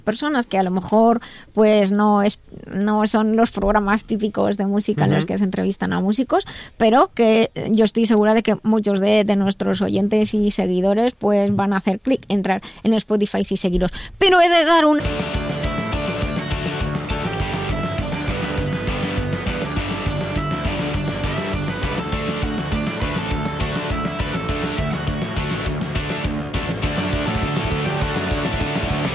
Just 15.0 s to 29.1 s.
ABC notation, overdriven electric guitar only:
X:1
M:4/4
L:1/8
Q:1/4=204
K:Dmix
V:1 name="Overdriven electric guitar"
[Dd]2 [Dd]2 [Ee]2 [Dd]2 | [Dd] [Ff]4 z [Aa] [Gg]- | [Gg]2 [Ee]2 [Dd] [Dd] [B,B] [B,B]- | [B,B]6 [B,B] [Dd]- |
[Dd] z [Dd]2 [Ee]2 [Dd]2 | [Dd]2 [Ee]2 [Dd] [B,B] [Bb] [Aa]- | [Aa]2 [Ff]2 [Dd] [Dd] [Bb] [Aa]- | [Aa]2 [Ff]2 [Ee] [Ee] [Bb] [Aa]- |
[Aa]2 [Ee] [Ff]4- [Ff]- | [Ff]6 z2 | z [Dd]2 [Aa]4 [Gg] | [Ff]3 z4 z |]